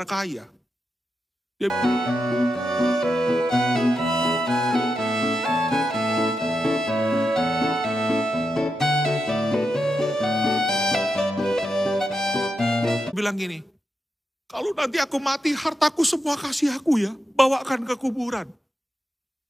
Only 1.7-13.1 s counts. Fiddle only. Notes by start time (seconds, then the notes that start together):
Already playing: G#5
1.84 F#5
2.07 D5
2.55 D5
3.03 B4
3.51 F#5
3.76 E5
3.98 B5
4.49 G#5
4.75 F#5
4.98 E5
5.45 A5
5.70 G#5
5.92 E5
6.39 E5
6.88 C#5
7.36 F#5
7.84 E5
8.80 F#5
9.05 E5
9.29 D5
9.53 B4
9.76 C#5
10.01 D5
10.24 F#5
10.69 G5
10.94 E5
11.17 D5
11.42 B4
11.58 E5
11.65 D5
12.00 F#5
12.12 G5
12.59 F5
12.86 E5
13.09 D5